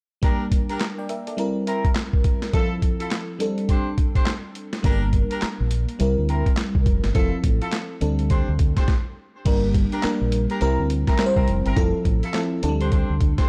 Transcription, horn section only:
0.22 0.43 D4 medium
0.22 0.43 G4 medium
0.22 0.43 A#4 medium
0.69 0.84 D4 medium
0.69 0.84 G4 medium
0.69 0.84 A#4 medium
1.67 1.87 C4 medium
1.67 1.87 E4 medium
1.67 1.87 A#4 medium
2.53 2.73 E4 medium
2.53 2.73 F4 medium
2.53 2.74 A4 medium
3.00 3.15 E4 medium
3.00 3.15 F4 medium
3.00 3.15 A4 medium
3.69 3.89 D4 medium
3.69 3.89 G4 medium
3.69 3.89 C5 medium
4.15 4.30 D4 medium
4.15 4.30 G4 medium
4.15 4.30 C5 medium
4.84 5.04 D4 medium
4.84 5.04 G4 medium
4.84 5.04 A#4 medium
5.31 5.46 D4 medium
5.31 5.46 G4 medium
5.31 5.46 A#4 medium
6.28 6.48 C4 medium
6.28 6.49 E4 medium
6.28 6.49 A#4 medium
7.15 7.35 E4 medium
7.15 7.35 F4 medium
7.15 7.35 A4 medium
7.61 7.76 E4 medium
7.61 7.76 F4 medium
7.61 7.76 A4 medium
8.30 8.50 D4 medium
8.30 8.50 G4 medium
8.30 8.51 C5 medium
8.76 8.91 D4 medium
8.76 8.92 G4 medium
8.76 8.92 C5 medium
9.92 10.07 D4 medium
9.92 10.07 G4 medium
9.92 10.07 A#4 medium
10.50 10.65 D4 medium
10.50 10.65 G4 medium
10.50 10.60 A#4 medium
10.61 10.81 C4 medium
10.61 10.81 E4 medium
10.61 10.81 A#4 medium
11.07 11.22 C4 medium
11.07 11.22 E4 medium
11.07 11.23 A#4 medium
11.36 11.51 C4 medium
11.36 11.51 E4 medium
11.36 11.51 A#4 medium
11.65 11.80 C4 medium
11.65 11.80 E4 medium
11.65 11.80 A#4 medium
12.23 12.38 E4 medium
12.23 12.38 F4 medium
12.23 12.38 A4 medium
12.80 12.90 D4 medium
12.80 12.91 G4 medium
12.80 12.91 C5 medium
12.91 13.12 D4 medium
12.91 13.12 G4 medium
12.91 13.12 C5 medium
13.38 13.49 D4 medium
13.38 13.49 G4 medium
13.38 13.49 C5 medium

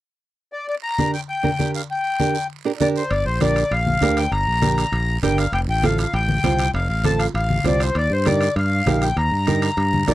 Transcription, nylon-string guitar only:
0.99 1.14 D4 medium
0.99 1.15 G4 medium
0.99 1.15 A#4 medium
1.43 1.49 D4 medium
1.43 1.49 G4 medium
1.43 1.49 A#4 medium
1.59 1.80 D4 medium
1.59 1.80 G4 medium
1.59 1.81 A#4 medium
2.20 2.36 D4 medium
2.20 2.36 G4 medium
2.20 2.36 A#4 medium
2.65 2.71 D4 medium
2.65 2.71 G4 medium
2.65 2.71 A#4 medium
2.80 3.02 D4 medium
2.80 3.02 G4 medium
2.80 3.02 A#4 medium
3.41 3.62 D4 medium
3.41 3.62 G4 medium
3.41 3.63 A#4 medium
4.02 4.23 D4 medium
4.02 4.23 G4 medium
4.02 4.23 A#4 medium
4.62 4.83 D4 medium
4.62 4.83 G4 medium
4.62 4.84 A#4 medium
5.23 5.44 D4 medium
5.23 5.44 G4 medium
5.23 5.45 A#4 medium
5.83 6.05 C4 medium
5.83 6.05 F4 medium
5.83 6.05 A4 medium
6.44 6.65 C4 medium
6.44 6.65 F4 medium
6.44 6.65 C5 medium
7.04 7.26 C4 medium
7.04 7.26 F4 medium
7.04 7.26 A4 medium
7.64 7.86 C4 medium
7.64 7.86 F4 medium
7.64 7.87 C5 medium
8.26 8.47 D#4 medium
8.26 8.47 G4 medium
8.26 8.48 A#4 medium
8.87 9.08 D#4 medium
8.87 9.08 G4 medium
8.87 9.08 A#4 medium
9.47 9.68 D#4 medium
9.47 9.69 G4 medium
9.47 9.69 A#4 medium
10.08 10.14 D#4 medium
10.08 10.14 G4 medium
10.08 10.14 A#4 medium

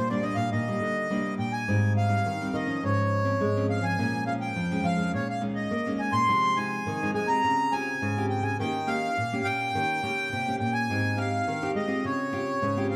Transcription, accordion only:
0.10 0.25 D5 medium
0.22 0.36 D#5 medium
0.35 0.50 F5 medium
0.52 1.35 D#5 medium
1.39 1.52 G5 medium
1.52 1.93 G#5 medium
1.97 2.56 F5 medium
2.54 2.84 D#5 medium
2.84 3.66 C#5 medium
3.70 3.85 F5 medium
3.83 4.24 G#5 loud
4.27 4.34 F5 medium
4.41 4.86 G5 medium
4.85 5.12 F5 loud
5.15 5.28 C#5 medium
5.30 5.42 F5 medium
5.55 6.01 D#5 medium
5.99 6.13 G#5 medium
6.12 6.58 C6 loud
6.57 7.11 G#5 loud
7.15 7.28 G#5 loud
7.28 7.73 A#5 loud
7.72 8.26 G#5 loud
8.30 8.44 G5 medium
8.43 8.57 G#5 medium
8.60 8.89 G5 loud
8.87 9.47 F5 medium
9.44 10.56 G5 loud
10.60 10.74 G5 medium
10.73 11.19 G#5 loud
11.17 11.72 F5 medium
11.76 12.05 D#5 medium
12.05 12.87 C#5 medium
12.90 12.96 F5 medium

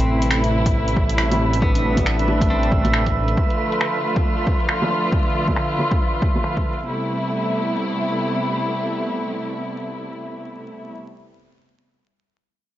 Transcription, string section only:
0.00 3.34 C3 medium
0.00 3.34 G3 medium
0.00 6.84 A3 medium
0.00 1.61 E4 medium
0.00 6.84 B4 medium
1.62 3.36 D4 medium
3.37 6.84 D3 medium
3.37 6.84 F3 medium
3.37 6.84 F4 medium
6.88 10.95 C3 medium
6.88 10.95 G3 medium
6.88 10.95 A3 medium
6.88 10.94 B3 medium
6.88 10.95 E4 medium

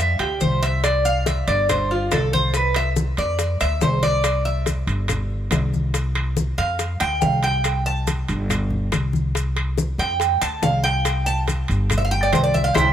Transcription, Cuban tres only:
0.00 0.19 E5 medium
0.20 0.41 G4 medium
0.41 0.62 C5 medium
0.63 0.83 E5 loud
0.84 1.05 D5 medium
1.05 1.26 F5 loud
1.26 1.47 E5 loud
1.48 1.68 D5 medium
1.69 1.90 C5 medium
1.91 2.11 F4 medium
2.12 2.33 A4 medium
2.33 2.54 C5 loud
2.55 2.75 B4 medium
2.76 2.89 E5 loud
3.18 3.58 D5 medium
3.61 3.81 E5 loud
3.82 4.03 C5 medium
4.03 4.42 D5 loud
4.45 4.66 E5 medium
6.58 6.98 F5 loud
7.00 7.21 G5 loud
7.22 7.43 F5 medium
7.44 7.83 G5 loud
7.86 8.07 A5 loud
9.99 10.39 G5 loud
10.42 10.62 A5 loud
10.63 10.83 F5 medium
10.84 11.23 G5 loud
11.26 11.39 A5 loud
11.98 12.04 E5 medium
12.05 12.11 F5 medium
12.11 12.22 G5 loud
12.23 12.33 D5 medium
12.33 12.43 C5 medium
12.44 12.54 D5 medium
12.54 12.64 E5 loud
12.64 12.75 F5 loud
12.74 12.89 C5 medium
12.74 12.89 E5 medium
12.74 12.89 G5 medium

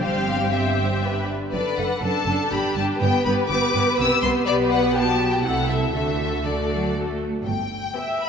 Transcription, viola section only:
0.02 0.52 C4 soft
0.02 0.52 C5 soft
0.53 1.02 C4 soft
0.53 1.02 C5 soft
1.03 1.33 D4 soft
1.03 1.33 B4 soft
1.53 1.76 D4 soft
1.53 1.76 A4 soft
1.77 2.01 D4 soft
1.77 2.01 A4 soft
2.02 2.26 D4 soft
2.02 2.26 A4 soft
2.27 2.51 D4 soft
2.27 2.51 A4 soft
2.52 2.75 D4 soft
2.52 2.75 G4 soft
2.76 3.00 D4 soft
2.76 2.99 G4 soft
3.01 3.24 B3 soft
3.01 3.24 G4 soft
3.25 3.48 B3 soft
3.25 3.48 G4 soft
3.49 3.72 B3 soft
3.49 3.73 G4 soft
3.73 3.97 B3 medium
3.73 3.97 G4 soft
3.98 4.21 B3 soft
3.98 4.20 G4 soft
4.22 4.45 B3 soft
4.22 4.45 G4 soft
4.46 5.40 B3 medium
4.46 4.92 G4 medium
4.95 5.44 F#4 soft
5.44 5.93 A3 soft
5.44 5.93 E4 soft
5.95 6.44 A3 soft
5.95 6.44 F#4 soft
6.45 7.24 A3 soft
6.45 7.24 F#4 soft
7.96 8.28 E5 medium

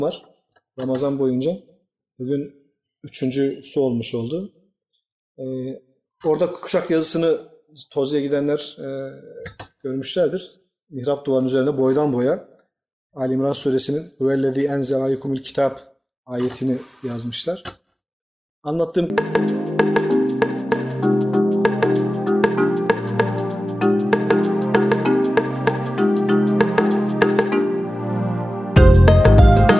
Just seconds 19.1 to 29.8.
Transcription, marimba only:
19.10 19.31 G#3 medium
19.10 19.31 D#4 medium
19.10 19.31 F4 medium
19.10 19.31 G4 medium
19.35 19.76 G#3 medium
19.35 19.76 D#4 medium
19.35 19.76 F4 medium
19.35 19.77 G4 medium
19.79 20.08 G#3 medium
19.79 20.08 D#4 medium
19.79 20.08 F4 medium
19.79 20.09 G4 medium
20.10 21.03 A#3 medium
20.10 21.03 C4 medium
20.10 21.02 D#4 medium
20.10 21.02 G4 loud
21.03 21.32 G#3 medium
21.03 21.32 D#4 medium
21.03 21.32 F4 medium
21.03 21.32 G4 loud
21.34 21.79 G#3 medium
21.34 21.79 D#4 medium
21.34 21.79 F4 medium
21.34 21.79 G4 loud
21.83 22.24 G#3 medium
21.83 22.24 D#4 medium
21.83 22.24 F4 medium
21.83 22.24 G4 medium
22.27 22.56 G#3 medium
22.27 22.56 D#4 medium
22.27 22.56 F4 medium
22.27 22.56 G4 medium
22.57 23.73 A#3 medium
22.57 23.73 D4 medium
22.57 23.73 F4 medium
22.57 23.73 G4 medium
23.81 24.26 G#3 medium
23.81 24.26 D#4 medium
23.81 24.26 F4 medium
23.81 24.26 G4 medium
24.30 24.71 G#3 medium
24.30 24.71 D#4 medium
24.30 24.71 F4 medium
24.30 24.71 G4 medium
24.74 25.03 G#3 medium
24.74 25.03 D#4 medium
24.74 25.03 F4 medium
24.74 25.03 G4 medium
25.05 25.98 A#3 medium
25.05 25.98 C4 medium
25.05 25.97 D#4 medium
25.05 25.97 G4 loud
25.98 26.27 G#3 medium
25.98 26.27 D#4 medium
25.98 26.27 F4 medium
25.98 26.27 G4 loud
26.29 26.73 G#3 medium
26.29 26.74 D#4 medium
26.29 26.74 F4 medium
26.29 26.74 G4 medium
26.78 27.19 G#3 medium
26.78 27.19 D#4 medium
26.78 27.19 F4 medium
26.78 27.19 G4 medium
27.21 27.50 G#3 medium
27.21 27.51 D#4 medium
27.21 27.51 F4 medium
27.21 27.51 G4 medium
27.52 28.68 A#3 medium
27.52 28.68 D4 medium
27.52 28.68 F4 medium
27.52 28.68 G4 medium
28.76 29.21 G#3 medium
28.76 29.21 D#4 medium
28.76 29.21 F4 medium
28.76 29.21 G4 loud
29.25 29.66 G#3 medium
29.25 29.66 D#4 medium
29.25 29.66 F4 medium
29.25 29.66 G4 medium
29.69 29.80 G#3 medium
29.69 29.80 D#4 medium
29.69 29.80 F4 medium
29.69 29.80 G4 medium

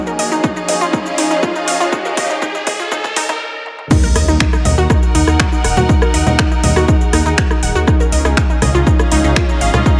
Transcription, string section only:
0.00 3.41 C#4 medium
0.00 0.88 D#4 medium
0.00 3.41 G#4 medium
0.00 0.65 A#4 medium
0.00 3.41 D#5 medium
0.21 3.41 F5 medium
3.91 9.40 D#4 medium
4.32 8.91 A#4 medium
4.53 7.88 F#5 medium
7.88 10.00 C#4 medium
8.02 10.00 G#4 medium
8.50 10.00 D#5 medium
8.65 10.00 F5 medium

